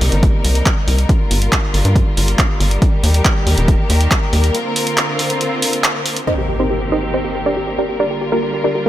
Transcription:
Already playing: string section C3 G3 A#3 D#4 A#4
0.01 analog synth bass C2, open hi-hat
0.12 analog synth bass G1, closed hi-hat
0.23 kick, closed hi-hat
0.44 analog synth bass C2, open hi-hat
0.55 closed hi-hat
0.66 kick, clap, closed hi-hat
0.88 analog synth bass C2, open hi-hat
0.99 closed hi-hat
1.09 string section D3 G3 F4, kick, closed hi-hat
1.31 analog synth bass G1, open hi-hat
1.42 closed hi-hat
1.52 kick, clap, closed hi-hat
1.74 analog synth bass G1, open hi-hat
1.85 analog synth bass G2, closed hi-hat
1.96 kick, closed hi-hat
2.17 analog synth bass G1, open hi-hat
2.28 closed hi-hat
2.39 kick, clap, closed hi-hat
2.60 analog synth bass G1, open hi-hat
2.71 closed hi-hat
2.82 string section D#3 A#3 G4 A#4, kick, closed hi-hat
3.03 analog synth bass D#2, open hi-hat
3.14 closed hi-hat
3.25 kick, clap, closed hi-hat
3.46 analog synth bass D#2, open hi-hat
3.57 analog synth bass D#1, closed hi-hat
3.68 kick, closed hi-hat
3.90 analog synth bass D#2, open hi-hat
4.01 closed hi-hat
4.11 kick, clap, closed hi-hat
4.33 analog synth bass D#2, open hi-hat
4.44 closed hi-hat
4.54 string section D3 C4 F4, closed hi-hat
4.76 open hi-hat
4.87 closed hi-hat
4.98 clap, closed hi-hat
5.19 open hi-hat
5.30 closed hi-hat
5.41 closed hi-hat
5.62 open hi-hat
5.73 closed hi-hat
5.84 clap, closed hi-hat
6.06 open hi-hat
6.17 closed hi-hat
6.27 string section D#3 A#3 C4 G4 A#4, synth pluck D#4 A#4 C5 D#5, impact
6.38 synth pluck G4
6.49 synth pluck G4
6.60 synth pluck C4 D#4 G4 C5
6.70 synth pluck G4
6.81 synth pluck G4
6.92 synth pluck D#4 A#4 C5 D#5
7.03 synth pluck G4
7.14 synth pluck C4 D#4 G4 C5
7.24 synth pluck G4
7.35 synth pluck G4
7.46 synth pluck D4 G4 A#4 D5
7.57 synth pluck G4
7.67 synth pluck G4
7.78 synth pluck D4 G4 A#4 D5
7.89 synth pluck G4
8.00 string section D3 G3 F4, synth pluck D4 G4 A#4 D5
8.11 synth pluck G4
8.21 synth pluck G4
8.32 synth pluck A#3 F4 G4 A#4
8.43 synth pluck G4
8.54 synth pluck G4
8.64 synth pluck D4 G4 A#4 D5
8.75 synth pluck G4

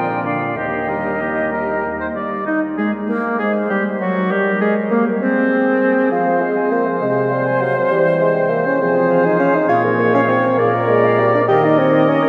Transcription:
Already playing: bassoon A#2, french horn F3, clarinet F4, oboe A#4, flute G5
0.25 french horn D3, clarinet D4, oboe D5, flute F5
0.57 bassoon D#2, french horn A#3, clarinet D#4, oboe G4, flute D#5
0.89 french horn G3, clarinet G4, oboe A#4
1.21 french horn A#3, clarinet D#4, oboe G4
1.52 french horn G3, clarinet G4, oboe A#4
1.85 french horn A#3, clarinet D#4
2.01 oboe C5
2.15 french horn G3, clarinet G4, oboe D5
2.46 oboe D#4, french horn D#4, clarinet D#4, bassoon D#4
2.77 french horn G#3, bassoon G#3, clarinet G#3, oboe G#4
3.08 oboe A#3, clarinet A#3, french horn A#3, bassoon A#3
3.39 french horn G#3, bassoon G#3, clarinet G#3, oboe G#4, flute C5
3.70 clarinet G3, french horn G3, bassoon G3, oboe G4
4.01 bassoon F#3, french horn F#3, clarinet F#3, oboe F#4
4.31 clarinet G3, bassoon G3, french horn G3, oboe G4, flute A#4
4.61 clarinet G#3, french horn G#3, bassoon G#3, oboe G#4
4.91 bassoon A#3, clarinet A#3, oboe A#3, french horn A#3
5.21 oboe C4, clarinet C4, bassoon C4, french horn C4, flute G#4
6.11 french horn F3, bassoon F4, clarinet G#4, oboe C5
6.26 clarinet C5
6.41 bassoon G#3, clarinet F5
6.56 clarinet G#5
6.72 bassoon A#3, clarinet F5
6.86 clarinet C5
7.01 french horn C3, bassoon G#3, clarinet G#4, flute C5
7.16 clarinet C5
7.31 bassoon G3, clarinet F5
7.45 clarinet G#5
7.61 bassoon F#3, clarinet F5
7.75 clarinet C5
7.90 french horn E3, bassoon G3, clarinet G4
8.05 clarinet C5
8.20 bassoon G#3, clarinet E5
8.35 clarinet G5
8.50 bassoon A#3, clarinet E5
8.65 bassoon C#4, clarinet C5
8.79 french horn F3, bassoon C4, flute G#4, clarinet G#4
8.94 clarinet C5
9.09 clarinet F5
9.24 bassoon D#4, clarinet G#5
9.40 bassoon C#4, clarinet F5
9.55 bassoon D#4, clarinet C5
9.69 french horn A#2, bassoon F4, clarinet G#4, oboe C#5
9.85 clarinet A#4
9.99 bassoon A#3, clarinet C#5
10.14 bassoon C#4, clarinet F5
10.28 bassoon C4, clarinet C#5
10.44 clarinet A#4
10.58 french horn A#2, bassoon A#3, clarinet G#4, flute A#4, oboe D5
10.74 clarinet A#4
10.89 bassoon G#3, clarinet D5
11.04 clarinet F5
11.18 bassoon G3, clarinet D5
11.34 bassoon D4, clarinet A#4
11.48 french horn D#3, bassoon G4, clarinet G4, flute A#4, oboe D#5
11.64 bassoon D#4, clarinet A#4
11.79 bassoon C4, clarinet C#5
11.94 clarinet D#5
12.08 bassoon C#4, clarinet C#5
12.23 clarinet A#4

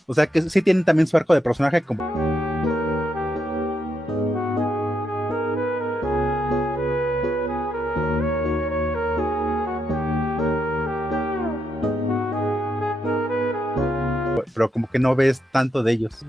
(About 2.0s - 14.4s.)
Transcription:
Already playing: fm electric piano D#2 D#3 A#3 D#4 F4 F#4 C#5, flugelhorn F#4
2.09 flugelhorn G#4
2.14 fm electric piano D#2 D#3 A#3 D#4 G4 C#5, flugelhorn G4
2.63 fm electric piano A#3 D#4 G4 B4, flugelhorn A#4
2.70 fm electric piano C#5
3.14 flugelhorn G4
3.35 fm electric piano A#3 D#4 G4 C#5, flugelhorn G4
4.08 fm electric piano G#2 B3 D#4 G#4 D#5
4.35 flugelhorn F#4
4.56 fm electric piano B3 D#4 G#4 D#5, flugelhorn G#4
5.07 flugelhorn G#4
5.29 fm electric piano B3 D#4 G#4 D#5, flugelhorn A#4
5.56 flugelhorn B4
5.80 flugelhorn A#4
6.02 fm electric piano C#2 C#3 B3 F4 G#4 C#5, flugelhorn G#4
6.50 fm electric piano B3 F4 G#4 C#5
6.76 flugelhorn B4
7.23 fm electric piano B3 F4 G#4 C#5
7.48 flugelhorn G#4
7.73 flugelhorn A#4
7.96 fm electric piano D#2 D#3 A#3 D#4 F#4 C5
8.03 fm electric piano C#5
8.22 flugelhorn C#5
8.44 fm electric piano A#3 D#4 F#4 C#5
8.70 flugelhorn C#5
8.95 flugelhorn A#4
9.17 fm electric piano A#3 D#4 F#4 C#5, flugelhorn G#4
9.67 flugelhorn F#4
9.89 fm electric piano D#2 D#3 A#3 D#4 G4 C#5, flugelhorn G4
10.38 fm electric piano A#3 D#4 G4 C#5, flugelhorn A#4
10.87 flugelhorn G4
11.11 fm electric piano A#3 D#4 G4 C#5, flugelhorn G4
11.83 fm electric piano G#2 B3 D#4 G#4 D#5
12.08 flugelhorn F#4
12.32 fm electric piano B3 D#4 G#4 D#5, flugelhorn G#4
12.81 flugelhorn G#4
13.04 fm electric piano B3 D#4 G#4 D#5, flugelhorn A#4
13.29 flugelhorn B4
13.53 flugelhorn G#4
13.76 fm electric piano C#2 C#3 B3 D#4 G#4 C#5, flugelhorn F4
13.82 fm electric piano F4
14.25 fm electric piano B3 F4 G#4 C#5

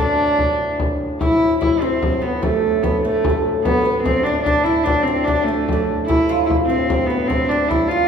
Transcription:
Already playing: harmonium D2 A2
0.00 viola da gamba D4, oud D4
0.39 frame drum
0.80 frame drum
1.00 frame drum
1.20 harmonium D2 A2, viola da gamba E4, oud E4, frame drum
1.61 oud E4, viola da gamba E4, frame drum
1.82 viola da gamba C4, oud C4, frame drum
2.03 frame drum
2.22 oud B3, viola da gamba B3
2.42 viola da gamba A3, oud A3, frame drum
2.82 viola da gamba B3, oud B3, frame drum
3.02 viola da gamba A3, oud A3, frame drum
3.24 frame drum
3.30 oud A3
3.63 viola da gamba B3, oud B3, frame drum
3.85 oud B3
4.03 viola da gamba C4, oud C4, frame drum
4.23 viola da gamba D4, oud D4, frame drum
4.43 viola da gamba D4, oud D4, frame drum
4.64 viola da gamba E4, oud E4
4.84 viola da gamba D4, oud D4, frame drum
5.03 viola da gamba C4
5.08 oud C4
5.24 viola da gamba D4, oud D4, frame drum
5.44 viola da gamba A3
5.48 oud A3
5.69 oud D4, frame drum
5.89 frame drum
6.05 viola da gamba E4, oud E4
6.09 harmonium D2 A2, frame drum
6.29 oud F4
6.45 viola da gamba E4
6.50 frame drum
6.66 viola da gamba C4, oud C4
6.71 frame drum
6.90 oud C4, frame drum
7.06 viola da gamba B3, oud B3
7.27 viola da gamba C4, oud C4, frame drum
7.49 viola da gamba D4, oud D4
7.69 viola da gamba E4, oud E4, frame drum
7.88 viola da gamba F4, oud F4, frame drum

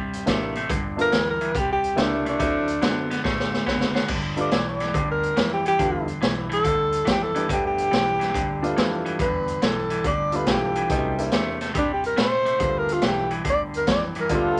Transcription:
Already playing: fingered electric bass G2, clean electric guitar C3 G3
0.13 closed hi-hat
0.26 fingered electric bass A1, clean electric guitar C3 A3, upright piano G3 A#3 D4 E4, kick, snare, closed hi-hat
0.55 clean electric guitar C3 A3, closed hi-hat
0.70 fingered electric bass G1, clean electric guitar G2 D3, kick, closed hi-hat
0.97 upright piano A3 B3 D4 F4, closed hi-hat
1.02 tenor saxophone A#4
1.12 fingered electric bass D2, clean electric guitar G2 E3, snare, closed hi-hat
1.31 tenor saxophone A#4
1.41 clean electric guitar G2 E3, closed hi-hat
1.55 fingered electric bass C2, clean electric guitar C3 G3, kick, closed hi-hat
1.60 tenor saxophone G4
1.73 tenor saxophone G4
1.84 closed hi-hat
1.96 fingered electric bass C#2, clean electric guitar C3 A3, upright piano G3 A#3 D4 E4, snare, closed hi-hat
2.02 tenor saxophone D4
2.25 clean electric guitar C3 A3, tenor saxophone D4, closed hi-hat
2.39 fingered electric bass D2, clean electric guitar D3 A3, upright piano F#3 A3 C4 E4, kick, closed hi-hat
2.68 closed hi-hat
2.81 fingered electric bass F#2, clean electric guitar D3 B3, upright piano F#3 A3 C4 D4, snare, closed hi-hat
3.10 clean electric guitar D3 B3, snare, closed hi-hat
3.24 fingered electric bass A2, clean electric guitar D3 A3, kick, snare
3.40 snare
3.54 snare
3.66 fingered electric bass F#1, clean electric guitar D3 B3, kick, snare
3.81 snare
3.94 clean electric guitar D3 B3, snare
4.08 fingered electric bass G1, clean electric guitar G2 D3, kick, crash
4.36 upright piano G3 A3 B3 D4 F4, closed hi-hat
4.41 tenor saxophone D5
4.51 fingered electric bass B1, clean electric guitar G2 E3, snare, closed hi-hat
4.69 tenor saxophone D5
4.80 clean electric guitar G2 E3, snare, closed hi-hat
4.94 fingered electric bass D2, clean electric guitar G2 D3, kick, closed hi-hat
5.12 tenor saxophone A#4
5.23 closed hi-hat
5.36 fingered electric bass F2, clean electric guitar G2 E3, snare, closed hi-hat
5.53 tenor saxophone G4
5.65 clean electric guitar G2 E3, tenor saxophone G4, closed hi-hat
5.79 fingered electric bass E2, clean electric guitar G2 D3, upright piano G3 A3 B3 D4 F4, kick, closed hi-hat
6.08 closed hi-hat
6.21 fingered electric bass B1, clean electric guitar G2 E3, snare, closed hi-hat
6.49 clean electric guitar G2 E3, closed hi-hat
6.54 tenor saxophone A4
6.63 fingered electric bass D2, clean electric guitar G2 D3, kick, closed hi-hat
6.92 closed hi-hat
7.05 fingered electric bass F2, clean electric guitar G2 E3, kick, snare, closed hi-hat
7.11 tenor saxophone G4
7.23 tenor saxophone A4
7.35 clean electric guitar G2 E3, upright piano G3 A3 B3 D4 G4, closed hi-hat
7.49 fingered electric bass G1, clean electric guitar G2 D3, kick, closed hi-hat
7.53 tenor saxophone G4
7.67 tenor saxophone G4
7.78 closed hi-hat
7.91 fingered electric bass B1, clean electric guitar G2 E3, snare, closed hi-hat
8.19 clean electric guitar G2 E3, snare, closed hi-hat
8.34 fingered electric bass D2, clean electric guitar G2 D3, kick, closed hi-hat
8.62 upright piano G3 A3 B3 D4 F4, closed hi-hat
8.77 fingered electric bass F2, clean electric guitar G2 E3, snare, closed hi-hat
9.05 clean electric guitar G2 E3, closed hi-hat
9.19 fingered electric bass E2, clean electric guitar G2 D3, tenor saxophone B4, kick, closed hi-hat
9.48 closed hi-hat
9.62 fingered electric bass B1, clean electric guitar G2 E3, tenor saxophone A4, snare, closed hi-hat
9.90 clean electric guitar G2 E3, closed hi-hat
10.04 fingered electric bass D2, clean electric guitar G2 D3, tenor saxophone D5, kick, closed hi-hat
10.32 upright piano G3 A3 B3 D4 F4, tenor saxophone B4, closed hi-hat
10.46 fingered electric bass B1, clean electric guitar G2 E3, kick, snare, closed hi-hat
10.51 tenor saxophone G4
10.75 clean electric guitar G2 E3, closed hi-hat
10.90 fingered electric bass C2, clean electric guitar C3 G3, upright piano F#3 A3 B3 C#4 D#4, kick, closed hi-hat
11.18 upright piano G3 A#3 C4 D4 E4, closed hi-hat
11.31 fingered electric bass E2, clean electric guitar C3 A3, snare, closed hi-hat
11.61 clean electric guitar C3 A3, snare, closed hi-hat
11.74 fingered electric bass G2, clean electric guitar C3 G3, kick, closed hi-hat
11.78 tenor saxophone D4
11.93 tenor saxophone G4
12.04 tenor saxophone A#4, closed hi-hat
12.16 fingered electric bass A#2, clean electric guitar C3 A3, snare, closed hi-hat
12.22 tenor saxophone C5
12.45 clean electric guitar C3 A3, closed hi-hat
12.58 fingered electric bass G1, clean electric guitar G2 D3, upright piano G3 A3 B3 D4 F4, kick, closed hi-hat
12.79 tenor saxophone A#4
12.89 closed hi-hat
12.93 tenor saxophone F4
13.01 fingered electric bass B1, clean electric guitar G2 E3, snare, closed hi-hat
13.07 tenor saxophone G4
13.31 clean electric guitar G2 E3, closed hi-hat
13.44 fingered electric bass D2, clean electric guitar G2 D3, kick, closed hi-hat
13.50 tenor saxophone D5
13.74 tenor saxophone A#4, closed hi-hat
13.87 fingered electric bass F2, clean electric guitar G2 E3, kick, snare, closed hi-hat
13.92 tenor saxophone D5
14.15 clean electric guitar G2 E3, closed hi-hat
14.20 tenor saxophone A#4
14.29 fingered electric bass G1, clean electric guitar G2 D3, upright piano G3 A3 B3 D4 F4, horn section B3 F4 A4, kick, closed hi-hat
14.35 tenor saxophone F4

